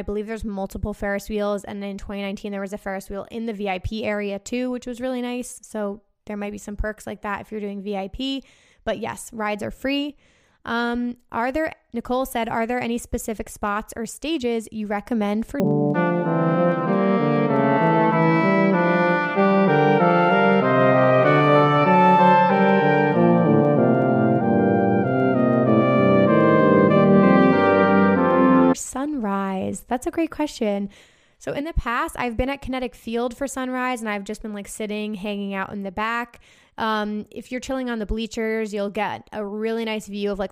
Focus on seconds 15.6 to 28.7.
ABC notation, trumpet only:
X:1
M:3/4
L:1/8
Q:1/4=96
K:Gm
V:1 name="Trumpet"
z D C2 B,2 | A,2 =E2 D2 | G B A B c G | ^F A A c B2 |
z6 | z6 | [K:Cdor] G4 F2 |]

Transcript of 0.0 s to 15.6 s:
I believe there's multiple Ferris wheels. And in 2019, there was a Ferris wheel in the VIP area too, which was really nice. So there might be some perks like that if you're doing VIP. But yes, rides are free. Um, are there, Nicole said, are there any specific spots or stages you recommend for